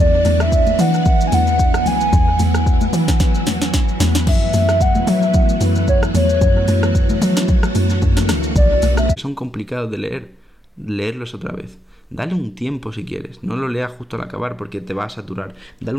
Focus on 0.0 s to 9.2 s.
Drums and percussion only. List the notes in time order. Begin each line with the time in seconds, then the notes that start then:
0.25 open hi-hat, high conga, shaker
0.40 cross-stick, shaker
0.52 kick, shaker
0.67 high conga, shaker
0.79 open hi-hat, low conga, shaker
0.94 shaker
1.05 kick, low conga, shaker
1.21 shaker
1.32 open hi-hat, high conga, shaker
1.47 shaker
1.59 kick, shaker
1.74 cross-stick, shaker
1.86 open hi-hat, high conga, low conga, shaker
2.01 shaker
2.13 kick, low conga, shaker
2.39 open hi-hat, high conga, shaker
2.54 cross-stick, shaker
2.66 kick, shaker
2.81 high conga, shaker
2.93 open hi-hat, low conga, shaker
3.08 kick, snare, shaker
3.20 kick, snare, low conga, shaker
3.35 shaker
3.46 snare, open hi-hat, high conga, shaker
3.61 snare, shaker
3.74 kick, snare, shaker
3.88 shaker
4.00 snare, open hi-hat, high conga, low conga, shaker
4.15 snare, shaker
4.27 kick, crash, low conga
4.53 open hi-hat, high conga, shaker
4.69 cross-stick, shaker
4.81 kick, shaker
4.95 high conga, shaker
5.07 open hi-hat, low conga, shaker
5.22 shaker
5.34 kick, low conga, shaker
5.49 shaker
5.61 open hi-hat, high conga, shaker
5.75 shaker
5.88 kick, shaker
6.03 cross-stick, shaker
6.14 open hi-hat, high conga, low conga, shaker
6.29 shaker
6.41 kick, low conga, shaker
6.68 open hi-hat, high conga, shaker
6.83 cross-stick, shaker
6.95 kick, shaker
7.09 high conga, shaker
7.22 open hi-hat, low conga, shaker
7.37 snare, shaker
7.48 kick, low conga, shaker
7.63 cross-stick, shaker
7.75 open hi-hat, high conga, shaker
7.90 shaker
8.02 kick, shaker
8.17 snare, shaker
8.29 cross-stick, snare, open hi-hat, high conga, low conga, shaker
8.43 shaker
8.56 kick, low conga, shaker
8.82 open hi-hat, high conga, shaker
8.97 cross-stick, shaker
9.09 kick, shaker